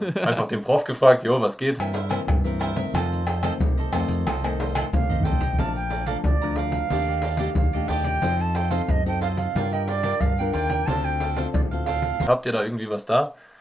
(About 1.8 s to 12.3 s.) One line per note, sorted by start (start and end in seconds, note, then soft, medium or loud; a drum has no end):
1.80 2.18 G2 medium
1.80 2.25 G2 medium
1.80 1.93 E3 medium
1.80 1.93 A#3 medium
1.80 1.93 C4 medium
1.80 1.93 A#4 soft
1.80 1.93 C5 soft
1.80 1.94 E5 medium
1.93 2.08 E4 soft
1.93 2.09 A#4 soft
1.93 2.09 C5 medium
1.93 2.09 E5 medium
1.93 pandeiro medium
1.93 maracas medium
2.09 2.38 E3 medium
2.09 2.39 A#3 medium
2.09 2.39 C4 medium
2.09 2.20 E4 medium
2.09 2.20 A#4 medium
2.09 2.20 C5 medium
2.09 2.20 E5 medium
2.09 pandeiro medium
2.09 tamborim medium
2.09 maracas medium
2.27 2.91 G2 soft
2.27 2.84 G2 medium
2.27 pandeiro medium
2.27 tamborim medium
2.27 maracas medium
2.27 surdo loud
2.44 2.72 E3 medium
2.44 2.73 A#3 medium
2.44 2.73 C4 medium
2.44 2.59 A#4 soft
2.44 2.59 C5 soft
2.44 2.60 E5 soft
2.44 pandeiro soft
2.44 maracas soft
2.59 2.76 E4 medium
2.59 2.76 A#4 medium
2.59 2.76 C5 medium
2.59 2.75 E5 medium
2.59 pandeiro medium
2.59 tamborim medium
2.76 3.21 D#3 medium
2.76 3.21 A3 soft
2.76 3.22 C4 medium
2.76 2.93 A#4 soft
2.76 2.93 C5 soft
2.76 2.92 E5 medium
2.76 pandeiro medium
2.76 maracas medium
2.94 3.50 F2 medium
2.94 3.57 F2 medium
2.94 3.25 F4 medium
2.94 3.26 A4 medium
2.94 3.27 C5 medium
2.94 3.27 D#5 medium
2.94 pandeiro medium
2.94 tamborim medium
2.94 maracas medium
2.94 surdo medium
3.13 pandeiro soft
3.13 maracas soft
3.26 3.42 F4 soft
3.26 3.42 A4 medium
3.26 3.42 C5 medium
3.26 3.43 D#5 medium
3.26 pandeiro medium
3.26 tamborim medium
3.42 3.87 D#3 medium
3.42 3.88 A3 medium
3.42 3.88 C4 medium
3.42 3.53 F4 medium
3.42 3.53 A4 medium
3.42 3.53 C5 medium
3.42 3.53 D#5 medium
3.42 pandeiro medium
3.42 tamborim medium
3.42 maracas medium
3.60 3.88 C2 medium
3.60 4.23 C3 medium
3.60 pandeiro medium
3.60 maracas medium
3.60 surdo medium
3.77 3.92 A4 soft
3.77 3.92 C5 soft
3.77 3.92 D#5 soft
3.77 pandeiro soft
3.77 maracas soft
3.92 4.07 F2 medium
3.92 4.24 D#3 medium
3.92 4.24 A3 medium
3.92 4.25 C4 medium
3.92 4.25 F4 medium
3.92 4.25 A4 medium
3.92 4.25 C5 medium
3.92 4.26 D#5 medium
3.92 pandeiro medium
3.92 tamborim medium
3.92 maracas medium
4.08 4.23 F2 medium
4.08 pandeiro medium
4.08 maracas medium
4.26 4.83 C2 medium
4.26 4.89 F2 medium
4.26 4.42 F4 medium
4.26 4.42 A4 medium
4.26 4.42 C5 medium
4.26 4.42 D#5 medium
4.26 pandeiro medium
4.26 tamborim medium
4.26 maracas medium
4.26 surdo medium
4.43 4.88 D#3 medium
4.43 4.88 A3 medium
4.43 4.88 C4 medium
4.43 4.59 A4 soft
4.43 4.59 C5 soft
4.43 4.59 D#5 soft
4.43 pandeiro soft
4.43 tamborim medium
4.43 maracas soft
4.59 4.74 F4 soft
4.59 4.74 A4 medium
4.59 4.74 C5 medium
4.59 4.75 D#5 medium
4.59 pandeiro medium
4.75 4.85 F4 medium
4.75 4.85 A4 medium
4.75 4.85 C5 medium
4.75 4.85 D#5 medium
4.75 pandeiro medium
4.75 tamborim medium
4.75 maracas medium
4.93 5.49 C2 medium
4.93 5.56 C3 medium
4.93 5.36 D#3 medium
4.93 5.36 A3 medium
4.93 5.36 C4 medium
4.93 5.26 F5 medium
4.93 pandeiro medium
4.93 maracas medium
4.93 surdo loud
5.10 5.24 A4 soft
5.10 5.25 C5 soft
5.10 5.25 D#5 medium
5.10 surdo medium
5.10 pandeiro soft
5.10 maracas soft
5.21 5.61 G5 medium
5.21 surdo medium
5.25 5.41 F4 medium
5.25 5.41 A4 medium
5.25 5.40 C5 medium
5.25 5.39 D#5 medium
5.25 pandeiro medium
5.32 surdo medium
5.40 5.58 A4 soft
5.40 5.57 C5 soft
5.40 5.57 D#5 medium
5.40 pandeiro medium
5.40 maracas medium
5.40 surdo medium
5.53 surdo medium
5.59 6.15 A#1 medium
5.59 6.22 A#2 soft
5.59 6.04 F3 soft
5.59 6.04 A3 soft
5.59 6.04 D4 soft
5.59 5.90 D5 medium
5.59 5.90 F5 medium
5.59 5.75 A5 medium
5.59 5.91 A#5 medium
5.59 pandeiro medium
5.59 maracas medium
5.59 surdo medium
5.76 6.08 G5 medium
5.76 pandeiro soft
5.76 maracas soft
5.90 6.06 A4 soft
5.90 6.06 D5 soft
5.90 6.06 F5 soft
5.90 6.06 A#5 soft
5.90 pandeiro medium
6.06 6.36 F3 medium
6.06 6.36 A3 medium
6.06 6.36 D4 medium
6.06 6.17 A4 medium
6.06 6.17 D5 medium
6.06 6.24 F5 medium
6.06 6.17 F5 medium
6.06 6.17 A#5 medium
6.06 pandeiro medium
6.06 maracas medium
6.24 6.81 D2 medium
6.24 6.88 F2 medium
6.24 6.58 D5 medium
6.24 pandeiro medium
6.24 maracas medium
6.24 surdo medium
6.41 6.86 F3 medium
6.41 6.86 A3 medium
6.41 6.87 D4 medium
6.41 6.56 D5 soft
6.41 6.57 F5 soft
6.41 6.57 A#5 soft
6.41 pandeiro soft
6.41 maracas soft
6.56 6.89 D5 medium
6.56 7.57 F5 medium
6.56 6.90 F5 medium
6.56 6.90 A#5 medium
6.56 pandeiro medium
6.72 pandeiro medium
6.72 maracas medium
6.90 7.48 D#2 medium
6.90 7.54 D#3 medium
6.90 7.22 A3 medium
6.90 7.06 D4 medium
6.90 7.22 D4 medium
6.90 7.06 G4 medium
6.90 7.23 G4 medium
6.90 7.07 D5 medium
6.90 7.07 D#5 medium
6.90 pandeiro medium
6.90 maracas medium
6.90 surdo soft
7.08 7.22 G4 soft
7.08 7.23 D5 soft
7.08 7.23 D#5 soft
7.08 pandeiro soft
7.08 maracas soft
7.22 7.37 D4 soft
7.22 7.38 G4 soft
7.22 7.39 D5 soft
7.22 7.38 D#5 soft
7.22 pandeiro medium
7.22 maracas medium
7.37 7.68 A3 medium
7.37 7.49 D4 medium
7.37 7.68 D4 medium
7.37 7.49 G4 medium
7.37 7.68 G4 medium
7.37 7.49 D5 medium
7.37 7.49 D#5 medium
7.37 pandeiro medium
7.37 maracas medium
7.55 7.85 D#2 medium
7.55 8.20 A#2 soft
7.55 7.90 F5 medium
7.55 pandeiro medium
7.55 maracas medium
7.55 surdo medium
7.73 8.18 A3 medium
7.73 8.19 D4 medium
7.73 8.19 G4 medium
7.73 7.89 G4 soft
7.73 7.89 D5 soft
7.73 7.89 D#5 soft
7.73 pandeiro soft
7.73 maracas soft
7.88 8.18 D#2 medium
7.88 8.05 D4 medium
7.88 8.05 G4 medium
7.88 8.04 D5 medium
7.88 8.04 D#5 medium
7.88 8.43 G5 medium
7.88 pandeiro medium
8.04 8.22 G4 soft
8.04 8.21 D5 soft
8.04 8.21 D#5 soft
8.04 pandeiro medium
8.04 maracas medium
8.22 8.80 F2 medium
8.22 8.86 F3 medium
8.22 8.67 C4 medium
8.22 8.67 D#4 soft
8.22 8.54 F4 medium
8.22 8.54 A4 medium
8.22 8.68 A4 medium
8.22 8.55 C5 medium
8.22 8.56 D#5 medium
8.22 pandeiro medium
8.22 maracas medium
8.22 surdo soft
8.40 8.57 A5 medium
8.40 pandeiro soft
8.40 maracas soft
8.55 8.70 F4 soft
8.55 8.70 A4 soft
8.55 8.70 C5 soft
8.55 8.71 D#5 medium
8.55 8.73 G5 medium
8.55 pandeiro medium
8.71 9.00 C4 medium
8.71 9.00 D#4 medium
8.71 8.81 F4 medium
8.71 8.81 A4 medium
8.71 9.00 A4 medium
8.71 8.81 C5 medium
8.71 8.82 D#5 medium
8.71 8.92 F5 medium
8.71 pandeiro medium
8.71 maracas medium
8.88 9.46 F#2 medium
8.88 9.52 C3 medium
8.88 9.07 D#5 medium
8.88 pandeiro medium
8.88 maracas medium
8.88 surdo medium
9.05 9.50 C4 medium
9.05 9.50 D#4 medium
9.05 9.51 A4 medium
9.05 9.21 A4 soft
9.05 9.22 C5 soft
9.05 9.21 D#5 soft
9.05 9.21 G5 medium
9.05 pandeiro soft
9.05 maracas soft
9.21 9.54 F4 medium
9.21 9.54 A4 medium
9.21 9.55 C5 medium
9.21 9.55 D#5 medium
9.21 9.28 F5 medium
9.21 pandeiro medium
9.37 9.74 F5 medium
9.37 pandeiro medium
9.37 maracas medium
9.55 10.12 G2 medium
9.55 10.19 G3 soft
9.55 9.87 D4 soft
9.55 9.71 F4 medium
9.55 9.87 F4 medium
9.55 9.71 A#4 medium
9.55 9.87 A#4 medium
9.55 9.72 D5 medium
9.55 9.71 G5 medium
9.55 pandeiro medium
9.55 maracas medium
9.55 surdo soft
9.73 9.88 A#4 soft
9.73 9.88 D5 soft
9.73 9.86 D#5 medium
9.73 9.88 G5 soft
9.73 pandeiro soft
9.73 maracas soft
9.87 10.02 F4 soft
9.87 10.03 A#4 soft
9.87 10.22 D5 medium
9.87 10.03 D5 medium
9.87 10.04 G5 medium
9.87 pandeiro medium
9.87 maracas medium
10.03 10.32 D4 medium
10.03 10.14 F4 medium
10.03 10.33 F4 medium
10.03 10.14 A#4 medium
10.03 10.33 A#4 medium
10.03 10.14 D5 medium
10.03 10.14 G5 medium
10.03 pandeiro medium
10.03 maracas medium
10.21 10.50 G2 medium
10.21 10.85 D3 soft
10.21 10.55 F5 medium
10.21 pandeiro medium
10.21 maracas medium
10.21 surdo medium
10.38 10.84 D4 medium
10.38 10.84 F4 medium
10.38 10.53 A#4 soft
10.38 10.84 A#4 medium
10.38 10.54 D5 soft
10.38 10.54 G5 soft
10.38 pandeiro soft
10.38 maracas soft
10.53 10.83 D#2 medium
10.53 10.70 F4 medium
10.53 10.70 A#4 medium
10.53 10.69 D5 medium
10.53 10.88 G5 medium
10.53 10.68 G5 medium
10.53 pandeiro medium
10.53 maracas medium
10.69 10.87 A#4 soft
10.69 10.86 D5 soft
10.69 10.86 G5 medium
10.69 pandeiro medium
10.69 maracas medium
10.86 11.45 D2 medium
10.86 11.52 D3 medium
10.86 11.33 C4 soft
10.86 11.20 D4 medium
10.86 11.33 F4 soft
10.86 11.20 A4 medium
10.86 11.33 A4 medium
10.86 11.21 C5 medium
10.86 11.21 F5 medium
10.86 11.06 A5 medium
10.86 pandeiro medium
10.86 maracas medium
10.86 surdo medium
11.05 11.38 G5 medium
11.05 pandeiro soft
11.05 maracas soft
11.20 11.35 D4 soft
11.20 11.36 A4 medium
11.20 11.36 C5 soft
11.20 11.37 F5 medium
11.20 pandeiro medium
11.20 maracas medium
11.36 11.65 C4 medium
11.36 11.46 D4 medium
11.36 11.66 F4 medium
11.36 11.46 A4 medium
11.36 11.66 A4 medium
11.36 11.47 C5 medium
11.36 11.47 F5 medium
11.36 pandeiro medium
11.36 maracas medium
11.53 12.11 D2 medium
11.53 12.18 A2 medium
11.53 11.61 D5 medium
11.53 pandeiro medium
11.53 maracas medium
11.53 surdo loud
11.71 12.16 C4 medium
11.71 12.17 F4 medium
11.71 11.86 A4 soft
11.71 12.17 A4 medium
11.71 11.87 C5 soft
11.71 11.86 F5 soft
11.71 pandeiro soft
11.71 maracas soft
11.85 12.19 D4 medium
11.85 12.19 A4 medium
11.85 12.20 C5 medium
11.85 12.27 F5 medium
11.85 12.20 F5 medium
11.85 pandeiro medium
11.85 maracas medium
12.02 pandeiro medium
12.02 maracas medium
12.20 12.27 D#2 medium
12.20 12.27 D#3 soft
12.20 12.27 A#3 medium
12.20 12.27 C4 medium
12.20 12.27 D#4 medium
12.20 12.27 F4 medium
12.20 12.27 A#4 medium
12.20 12.27 C5 medium
12.20 12.27 D#5 medium
12.20 pandeiro medium
12.20 maracas medium
12.20 surdo soft